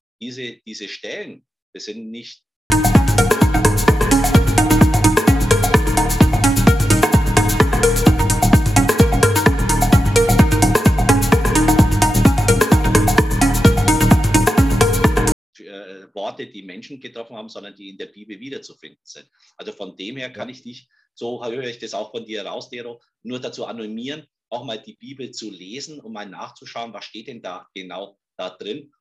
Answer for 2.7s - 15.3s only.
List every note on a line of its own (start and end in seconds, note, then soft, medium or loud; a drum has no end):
2.72 2.75 D#4 loud
2.72 open hi-hat medium
2.72 open hi-hat loud
2.84 2.92 D#1 medium
2.84 low woodblock soft
2.84 shaker medium
2.95 3.01 C#4 loud
2.95 kick loud
2.95 shaker medium
3.08 closed hi-hat soft
3.08 mid tom loud
3.08 shaker soft
3.18 3.28 D#1 loud
3.18 3.24 A#4 loud
3.18 open hi-hat medium
3.18 low woodblock soft
3.31 cross-stick medium
3.31 shaker medium
3.41 3.47 D#4 loud
3.41 kick loud
3.41 shaker medium
3.54 3.84 D#1 loud
3.54 3.62 D#4 medium
3.54 low woodblock soft
3.54 shaker soft
3.65 3.74 D#4 medium
3.65 cross-stick medium
3.65 mid tom medium
3.65 open hi-hat medium
3.78 shaker medium
3.88 3.92 D#4 loud
3.88 kick loud
3.88 cross-stick loud
3.88 low woodblock soft
3.88 shaker medium
4.01 4.30 D#1 medium
4.01 cross-stick medium
4.01 open hi-hat soft
4.01 shaker soft
4.11 4.17 C#4 loud
4.11 open hi-hat medium
4.24 closed hi-hat soft
4.24 low woodblock soft
4.24 shaker medium
4.34 4.65 D#1 loud
4.34 4.41 A#4 loud
4.34 kick loud
4.34 shaker medium
4.47 mid tom medium
4.47 shaker soft
4.58 4.64 D#4 loud
4.58 open hi-hat medium
4.58 open hi-hat loud
4.58 low woodblock soft
4.70 4.78 D#1 medium
4.70 4.78 D#4 medium
4.70 shaker medium
4.81 4.90 D#4 medium
4.81 kick loud
4.81 shaker medium
4.94 closed hi-hat soft
4.94 mid tom loud
4.94 low woodblock soft
4.94 shaker soft
5.04 5.14 D#1 loud
5.04 5.08 D#4 loud
5.04 open hi-hat medium
5.04 open hi-hat loud
5.17 cross-stick medium
5.17 closed hi-hat soft
5.17 shaker medium
5.27 5.34 C#4 loud
5.27 kick loud
5.27 low woodblock soft
5.27 shaker medium
5.40 5.70 D#1 medium
5.40 shaker soft
5.51 5.57 A#4 loud
5.51 cross-stick medium
5.51 mid tom medium
5.51 open hi-hat medium
5.51 open hi-hat loud
5.63 low woodblock soft
5.63 shaker medium
5.74 5.80 D#4 loud
5.74 kick loud
5.74 cross-stick loud
5.74 shaker medium
5.87 6.16 D#1 medium
5.87 5.94 D#4 medium
5.87 open hi-hat soft
5.87 shaker soft
5.97 6.06 D#4 medium
5.97 open hi-hat medium
5.97 open hi-hat loud
5.97 low woodblock soft
6.10 shaker medium
6.20 6.51 D#1 loud
6.20 6.24 D#4 loud
6.20 kick loud
6.20 shaker medium
6.33 mid tom medium
6.33 low woodblock soft
6.33 shaker soft
6.44 6.50 C#4 loud
6.44 open hi-hat medium
6.44 open hi-hat loud
6.56 6.64 D#1 medium
6.56 shaker medium
6.67 6.73 A#4 loud
6.67 kick loud
6.67 low woodblock soft
6.67 shaker medium
6.80 closed hi-hat soft
6.80 mid tom medium
6.80 shaker soft
6.90 7.00 D#1 loud
6.90 6.96 D#4 loud
6.90 open hi-hat medium
6.90 open hi-hat loud
7.03 7.10 D#4 medium
7.03 cross-stick medium
7.03 low woodblock medium
7.03 shaker medium
7.12 7.23 D#4 medium
7.12 kick loud
7.12 shaker medium
7.26 7.56 D#1 medium
7.26 shaker soft
7.37 7.40 D#4 loud
7.37 cross-stick medium
7.37 mid tom medium
7.37 open hi-hat medium
7.37 open hi-hat loud
7.37 low woodblock soft
7.49 shaker medium
7.60 7.66 C#4 loud
7.60 kick loud
7.60 cross-stick loud
7.60 shaker medium
7.73 8.02 D#1 medium
7.73 cross-stick medium
7.73 open hi-hat soft
7.73 low woodblock soft
7.73 shaker soft
7.83 7.89 A#4 loud
7.83 open hi-hat medium
7.83 open hi-hat loud
7.96 closed hi-hat soft
7.96 shaker medium
8.06 8.37 D#1 loud
8.06 8.13 D#4 loud
8.06 kick loud
8.06 low woodblock soft
8.06 shaker medium
8.19 8.27 D#4 medium
8.19 mid tom medium
8.19 shaker soft
8.30 8.39 D#4 medium
8.30 open hi-hat medium
8.30 open hi-hat loud
8.42 8.50 D#1 medium
8.42 low woodblock soft
8.42 shaker medium
8.53 8.57 D#4 loud
8.53 kick loud
8.53 shaker medium
8.66 closed hi-hat soft
8.66 mid tom medium
8.66 shaker soft
8.76 8.86 D#1 loud
8.76 8.82 C#4 loud
8.76 open hi-hat medium
8.76 open hi-hat loud
8.76 low woodblock soft
8.89 cross-stick medium
8.89 closed hi-hat soft
8.89 shaker medium
8.99 9.06 A#4 loud
8.99 kick loud
8.99 shaker medium
9.12 9.20 D#1 loud
9.12 low woodblock soft
9.12 shaker soft
9.23 9.32 A#4 medium
9.23 cross-stick medium
9.23 mid tom medium
9.23 open hi-hat medium
9.23 open hi-hat loud
9.36 9.39 D#4 medium
9.36 shaker medium
9.46 9.52 C#4 medium
9.46 kick loud
9.46 cross-stick loud
9.46 low woodblock soft
9.46 shaker medium
9.59 9.88 D#1 medium
9.59 open hi-hat soft
9.59 shaker soft
9.69 9.78 D#4 medium
9.69 open hi-hat medium
9.69 open hi-hat loud
9.81 low woodblock soft
9.81 shaker medium
9.92 10.23 D#1 loud
9.92 9.99 C#4 loud
9.92 kick loud
9.92 low woodblock soft
9.92 shaker medium
10.05 mid tom medium
10.05 shaker soft
10.16 10.22 A#4 loud
10.16 open hi-hat medium
10.16 open hi-hat loud
10.29 10.36 D#1 medium
10.29 low woodblock soft
10.29 shaker medium
10.39 10.45 D#4 loud
10.39 kick loud
10.39 shaker medium
10.51 10.59 D#4 medium
10.51 closed hi-hat soft
10.51 mid tom medium
10.51 shaker soft
10.62 10.72 D#1 loud
10.62 10.71 D#4 medium
10.62 open hi-hat medium
10.62 low woodblock soft
10.75 cross-stick medium
10.75 shaker medium
10.85 10.89 D#4 loud
10.85 kick loud
10.85 shaker medium
10.98 11.28 D#1 medium
10.98 low woodblock soft
10.98 shaker soft
11.09 11.15 C#4 loud
11.09 cross-stick medium
11.09 mid tom medium
11.09 open hi-hat medium
11.22 shaker medium
11.32 11.38 A#4 loud
11.32 kick loud
11.32 cross-stick loud
11.32 low woodblock soft
11.32 shaker medium
11.45 11.74 D#1 medium
11.45 cross-stick medium
11.45 open hi-hat soft
11.45 shaker soft
11.55 11.61 D#4 loud
11.55 open hi-hat medium
11.68 11.76 D#4 medium
11.68 closed hi-hat soft
11.68 low woodblock soft
11.68 shaker medium
11.79 12.09 D#1 loud
11.79 11.88 D#4 medium
11.79 kick loud
11.79 shaker medium
11.91 mid tom medium
11.91 shaker soft
12.02 12.05 D#4 loud
12.02 open hi-hat medium
12.02 low woodblock soft
12.15 12.22 D#1 medium
12.15 shaker medium
12.25 12.31 C#4 loud
12.25 kick loud
12.25 shaker medium
12.38 closed hi-hat soft
12.38 mid tom medium
12.38 low woodblock soft
12.38 shaker soft
12.48 12.58 D#1 loud
12.48 12.54 A#4 loud
12.48 open hi-hat medium
12.61 cross-stick medium
12.61 closed hi-hat soft
12.61 shaker medium
12.72 12.78 D#4 loud
12.72 kick loud
12.72 low woodblock soft
12.72 shaker medium
12.84 13.14 D#1 medium
12.84 12.92 D#4 medium
12.84 shaker soft
12.95 13.04 D#4 medium
12.95 cross-stick medium
12.95 mid tom medium
12.95 open hi-hat medium
13.08 low woodblock soft
13.08 shaker medium
13.18 13.22 D#4 loud
13.18 kick loud
13.18 cross-stick loud
13.18 shaker medium
13.31 13.60 D#1 medium
13.31 open hi-hat soft
13.31 shaker soft
13.41 13.47 C#4 loud
13.41 open hi-hat medium
13.41 low woodblock soft
13.54 shaker medium
13.65 13.95 D#1 loud
13.65 13.71 A#4 loud
13.65 kick loud
13.65 shaker medium
13.77 mid tom medium
13.77 low woodblock soft
13.77 shaker soft
13.88 13.94 D#4 loud
13.88 open hi-hat medium
14.01 14.08 D#1 medium
14.01 14.08 D#4 medium
14.01 shaker medium
14.11 14.20 D#4 medium
14.11 kick loud
14.11 low woodblock soft
14.11 shaker medium
14.24 closed hi-hat soft
14.24 mid tom medium
14.24 shaker soft
14.34 14.44 D#1 loud
14.34 14.38 D#4 loud
14.34 open hi-hat medium
14.47 cross-stick medium
14.47 low woodblock soft
14.47 shaker medium
14.57 14.64 C#4 loud
14.57 kick loud
14.57 shaker medium
14.70 15.00 D#1 medium
14.70 shaker soft
14.81 14.87 A#4 loud
14.81 cross-stick medium
14.81 mid tom medium
14.81 open hi-hat medium
14.81 low woodblock soft
14.93 shaker medium
15.04 15.10 D#4 loud
15.04 kick loud
15.04 cross-stick loud
15.04 shaker medium
15.16 15.32 D#1 medium
15.16 15.24 D#4 medium
15.16 cross-stick medium
15.16 open hi-hat soft
15.16 low woodblock soft
15.16 shaker soft
15.27 15.32 D#4 medium
15.27 open hi-hat medium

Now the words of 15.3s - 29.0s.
äh, Worte, die Menschen getroffen haben, sondern die in der Bibel wiederzufinden sind. Also von dem her kann ich dich, so höre ich das auch von dir raus, Dero, nur dazu animieren, auch mal die Bibel zu lesen, um mal nachzuschauen, was steht denn da genau da drin.